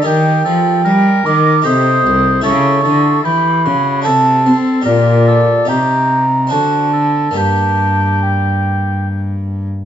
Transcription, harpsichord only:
X:1
M:3/4
L:1/16
Q:1/4=74
K:Gm
V:1 name="Harpsichord"
[EGB]8 [EGA]4 | [=EGA]8 [D^FA]4 | [DG]4 [EG]4 [CD^F]4 | [B,DG]12 |]
V:2 name="Harpsichord" clef=bass
E,2 F,2 G,2 E,2 C,2 C,,2 | ^C,2 D,2 =E,2 C,2 =C,2 C2 | B,,4 C,4 D,4 | G,,8- G,,3 z |]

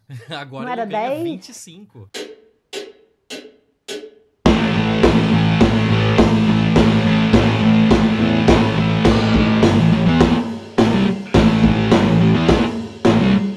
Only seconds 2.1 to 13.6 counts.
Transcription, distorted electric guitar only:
X:1
M:4/4
L:1/16
Q:1/4=104
K:C
V:1 name="Distorted electric guitar" clef=bass
z16 | [A,,E,A,]2 [A,,E,A,]2 [A,,E,A,]2 [A,,E,A,]2 [A,,E,A,]2 [A,,E,A,]2 [A,,E,A,]2 [A,,E,A,]2 | [A,,E,A,]2 [A,,E,A,]2 [A,,E,A,]2 [A,,E,A,]2 [A,,E,A,]2 [A,,E,A,]2 [A,,E,A,]2 [A,,E,A,]2 | [A,,E,A,]4 [G,,D,] [A,,E,] [A,,E,] [E,B,E]2 z3 [A,,E,] [C,G,] z2 |
[A,,E,A,]4 [G,,D,] [A,,E,] [A,,E,] [E,B,E]2 z3 [A,,E,] [C,G,] z2 |]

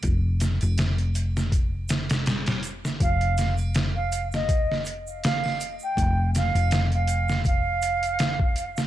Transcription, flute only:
X:1
M:4/4
L:1/16
Q:"Swing 16ths" 1/4=81
K:Ebmix
V:1 name="Flute"
z16 | f3 z2 f2 e3 z2 f3 g- | g2 f3 f3 f6- f z |]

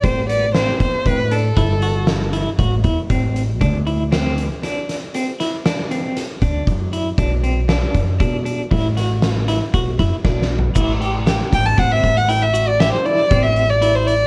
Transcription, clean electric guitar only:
X:1
M:7/4
L:1/8
Q:1/4=118
K:Ador
V:1 name="Clean electric guitar"
C B, C2 C D E F2 E F E C2 | D E C2 D2 C E D C2 D2 E | D C D2 D D E F2 E F E D2 | E G G2 C2 E F G E C2 E2 |]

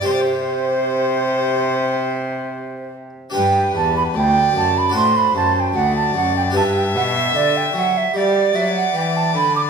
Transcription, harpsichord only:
X:1
M:4/4
L:1/16
Q:1/4=75
K:C
V:1 name="Harpsichord"
[EGc]16 | [K:G] [DGB]8 [DFA]8 | [DGB]16 |]
V:2 name="Harpsichord" clef=bass
C,12- C,3 z | [K:G] G,,2 E,,2 D,,2 F,,2 A,,2 F,,2 D,,2 F,,2 | G,,2 B,,2 D,2 F,2 G,2 F,2 E,2 D,2 |]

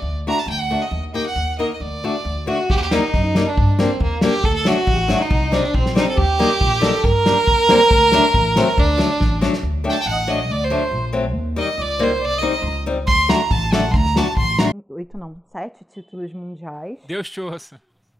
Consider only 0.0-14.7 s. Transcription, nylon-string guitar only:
X:1
M:2/4
L:1/16
Q:1/4=138
K:none
V:1 name="Nylon-string guitar"
z2 [A,D^F] z3 [A,DF] z | z2 [_B,_EG] z3 [B,E_B] z | z2 [A,D^F] z3 [A,DF] z | z2 [G,_B,_E] z3 [G,B,E] z |
z2 [G,_B,D] z3 [G,B,D] z | z2 [^F,A,D] z3 [F,A,D] z | z2 [G,C_E] z3 [G,CD] z | z2 [G,_B,_E] z3 [G,B,E] z |
z2 [G,_B,D] z3 [G,B,C] z | z2 [^F,A,D] z3 [F,A,C] z | z2 [^F,A,D] z3 [F,A,D] z | z2 [^F,A,D] z3 [F,A,D] z |
z2 [^F,A,D] z3 [F,A,C] z | z2 [G,_B,_E] z3 [G,B,E] z | z2 [G,C_E] z3 [G,CE] z | z2 [A,D^F] z3 [A,DA] z |
z2 [A,D^F] z3 [A,DF] z |]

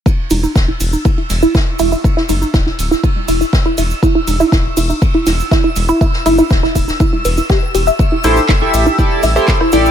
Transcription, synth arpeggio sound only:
X:1
M:4/4
L:1/16
Q:1/4=121
K:Ador
V:1 name="Synth arpeggio sound"
E z E E z E E z E E z E E z E E | z E E z E E z E E z E E z E E z | E E z E E z E E z E E z E E z E | E z E E z E E z E E B E G z G e |
z E E z E E z E E z E E z E E z |]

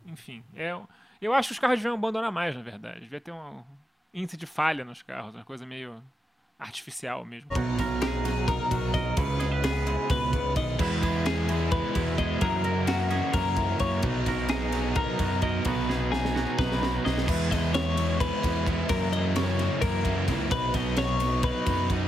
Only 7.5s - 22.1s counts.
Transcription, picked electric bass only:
X:1
M:7/8
L:1/8
Q:1/4=130
K:B
V:1 name="Picked electric bass" clef=bass
B,,, B,,,4 B,,,2 | C,,4 C,,2 B,,, | E,, E,,4 E,,2 | F,,4 F,,2 F,, |
B,,, B,,,4 F,,2 | B,,,4 B,,,2 B,,, | E,, E,,4 E,,2 | F,,4 F,,2 C,, |
B,,, B,,,4 F,,2 |]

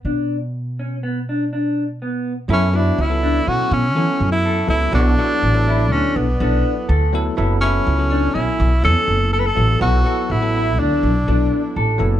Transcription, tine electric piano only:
X:1
M:5/4
L:1/16
Q:1/4=123
K:Bm
V:1 name="Tine electric piano"
z16 z4 | [F,B,EA]2 [F,B,EF]3 [F,B,EA]6 z [F,B,EA]4- [F,B,EA] z [F,B,EA]2 | [F,B,EA]2 [F,B,EA]3 [F,B,EA]6 z [F,B,EA]4- [F,B,EA] z [F,B,EA]2 | [F,B,EA]2 [F,B,EA]3 [F,B,EA]6 z [F,B,EA]4- [F,B,EA] z [F,B,EA]2 |
[F,B,EA]2 [F,B,EA]3 [F,B,EA]6 z [F,B,EA]4- [F,B,EA] z [F,B,EA]2 |]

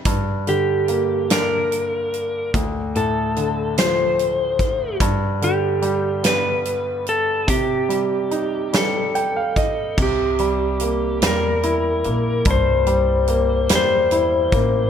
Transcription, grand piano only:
X:1
M:6/8
L:1/16
Q:3/8=48
K:Gm
V:1 name="Grand piano"
z12 | z12 | z12 | z8 g f e2 |
[K:Cmix] z12 | z12 |]
V:2 name="Grand piano" clef=bass
G,,2 D,2 B,2 D6 | D,,2 A,,2 D,2 F,6 | G,,2 D,2 G,2 =B,6 | C,2 G,2 E2 G,6 |
[K:Cmix] C,2 G,2 B,2 G,2 E2 B,2 | G,,2 G,2 B,2 G,2 E2 B,2 |]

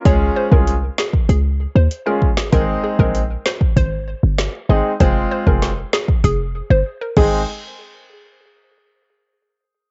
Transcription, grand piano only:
X:1
M:4/4
L:1/16
Q:1/4=97
K:Ab
V:1 name="Grand piano"
[A,DFA]3 [A,DFA] z8 z [A,DFA] z2 | [A,CEA]3 [A,CEA] z8 z2 [A,CEA] z | [A,CFA]3 [A,CFA] z8 z2 [A,CEA]2 | z16 |]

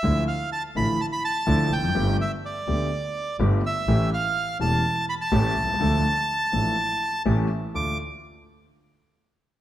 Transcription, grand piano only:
X:1
M:4/4
L:1/16
Q:1/4=125
K:Ddor
V:1 name="Grand piano" clef=bass
[D,,D,F,A,E]2 z4 [A,,,A,,D,F,A,E]2 z4 [D,,D,F,A,E]2 z/2 E,,/2 F,,/2 ^F,,/2 | [G,,,G,,D,A,B,G]2 z4 [D,,D,A,B,G]2 z4 [G,,,G,,D,A,B,G]2 z2 | [A,,,A,,E,A,^CG]2 z4 [E,,,E,,E,A,CG]2 z4 [A,,,A,,E,A,CG]2 z/2 B,,,/2 =C,,/2 ^C,,/2 | [D,,D,F,A,DA]2 z4 [A,,,A,,F,A,DA]2 z4 [A,,,A,,E,A,^CG]2 z2 |
[D,,A,DF]2 z12 z2 |]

